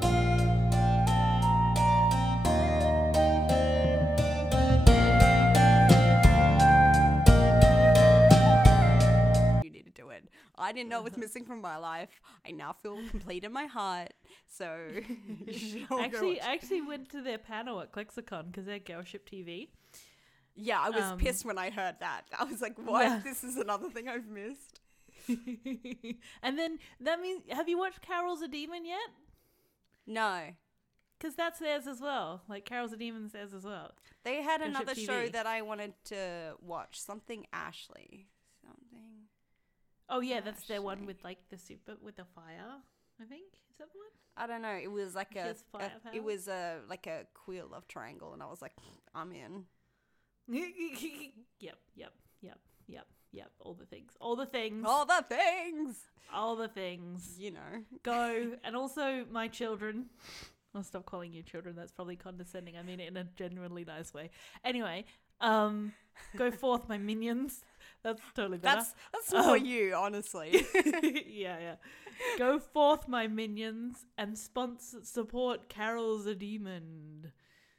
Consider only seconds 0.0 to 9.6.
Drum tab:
CC |--------------|--------------|x-------------|--------------|
HH |x-x-x-x-x-x-x-|x-x-x---------|--x-x-x-x-x-x-|x-x-x-x-x-x-x-|
SD |--------------|------o-------|------o-------|--o---o---o---|
T1 |--------------|--------oo----|--------------|--------------|
T2 |--------------|----------o---|--------------|--------------|
FT |--------------|------------oo|--------------|--------------|
BD |--------------|--------------|o-o-----o-----|o-o-----o-----|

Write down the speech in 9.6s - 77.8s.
you need to do it. I didn't know it was uh-huh. missing from my life. I now feel complete in my heart. So you should all go Actually. I actually went to their panel at ClexaCon because they're Girlship TV. yeah, I was um, pissed when I heard that. I was like, what? Yeah. This is another thing I've missed. and then that means, have you watched Carol's a Demon yet? No. because that's theirs as well. Like Carol's a Demon's theirs as well. They had Gunship another show TV. that I wanted to watch. Something Ashley. Something. Oh yeah, that's their one with like the super with the fire. I think is that the one. I don't know. It was like a, a- it was a like a queer love triangle, and I was like, I'm in. yep, yep, yep, yep, yep. All the things, all the things, All the things, all the things. you know. Go and also my children. I'll stop calling you children. That's probably condescending. I mean it in a genuinely nice way. Anyway, um, go forth, my minions. That's totally better. That's that's more Oh. you, honestly. yeah, yeah. Go forth, my minions, and sponsor support Carol's a demon.